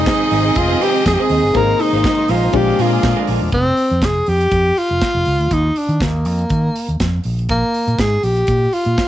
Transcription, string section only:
0.00 1.51 C4 medium
0.00 1.51 G#4 loud
0.00 1.51 D#5 loud
1.54 2.52 G#3 medium
1.54 2.52 D#4 medium
1.54 2.52 C5 medium
2.53 3.51 A#3 medium
2.53 3.51 G#4 medium
2.53 3.51 D5 medium

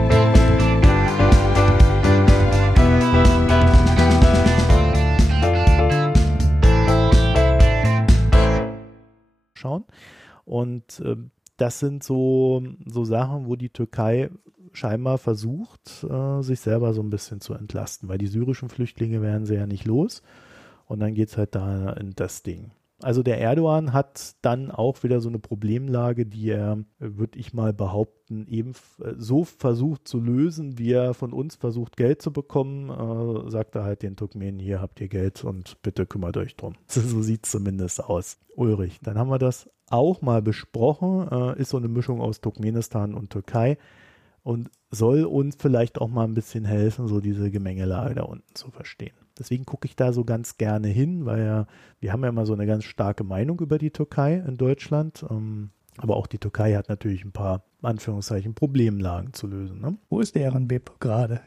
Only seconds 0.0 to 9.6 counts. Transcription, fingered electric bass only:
0.11 0.31 A2 loud
0.35 0.55 A1 loud
0.59 0.79 A1 loud
0.84 1.03 G1 loud
1.20 1.30 G1 loud
1.32 1.52 G1 loud
1.56 1.76 G1 loud
1.80 2.00 G1 loud
2.04 2.24 G2 loud
2.28 2.48 G1 loud
2.52 2.72 G1 loud
2.76 2.96 E1 medium
3.12 3.23 E1 loud
3.25 3.45 E1 loud
3.49 3.69 E1 medium
3.73 3.93 E1 loud
3.97 4.17 E2 loud
4.22 4.42 E1 loud
4.46 4.66 E1 loud
4.70 4.90 D2 medium
4.94 5.14 D2 medium
5.19 5.43 D2 medium
5.43 5.63 F2 medium
5.67 5.87 D2 medium
5.91 6.11 D3 medium
6.15 6.35 D2 medium
6.39 6.59 D2 medium
6.64 6.83 A1 medium
6.87 7.07 A1 medium
7.12 7.32 A1 loud
7.36 7.60 C2 medium
7.60 7.80 A1 medium
7.84 8.04 A2 medium
8.08 8.28 A1 medium
8.33 8.55 A1 medium

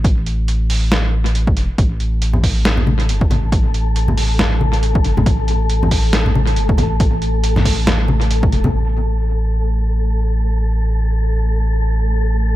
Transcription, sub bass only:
0.00 1.58 A1 medium
1.57 1.68 E1 loud
1.78 3.11 A1 medium
3.09 3.32 G1 medium
3.31 5.03 A1 medium
5.04 5.25 G1 medium
5.26 6.58 A1 loud
6.57 6.80 G1 medium
6.78 8.54 A1 medium
8.52 8.64 E1 loud
8.74 12.55 A1 medium

